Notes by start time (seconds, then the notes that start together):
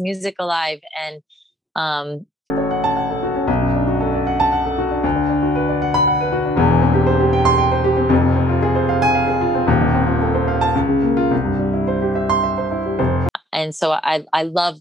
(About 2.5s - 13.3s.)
Already playing: A1 A2 C#4 F#4 A4
2.57 C#5
2.71 F#5
2.84 A5
2.97 F#5
3.10 A4
3.23 F#4
3.35 C#4
3.48 B1
3.61 F#2
3.74 D4
3.88 F#4
4.01 A4
4.14 D5
4.27 F#5
4.40 A5
4.53 F#5
4.65 A4
4.78 F#4
4.91 D4
5.04 D2
5.16 D3
5.29 D4
5.43 F#4
5.55 B4
5.69 D5
5.82 F#5
5.94 B5
6.07 F#5
6.21 B4
6.32 F#4
6.45 D4
6.56 E1 E2
6.70 E3
6.82 C4
6.94 G4
7.07 C5
7.20 G4
7.33 G5
7.45 C6
7.58 G5
7.72 C5
7.84 G4
7.97 C4
8.09 F1 F2
8.23 C3
8.36 C4
8.49 F4
8.63 G#4
8.75 C5
8.89 F5
9.02 G#5
9.15 F5
9.28 G#4
9.41 F4
9.55 C4
9.67 D#1 D#2
9.81 D#3
9.95 C4
10.07 F4
10.21 A4
10.34 C5
10.48 F5
10.61 A5
10.75 C#2
10.89 C#3
11.02 A#3
11.17 F4
11.31 C2
11.45 G2
11.59 G3
11.73 E4
11.88 C5
12.02 G4
12.15 E5
12.29 C6
12.44 E5
12.58 C5
12.72 E4
12.86 G3
12.99 F1 C5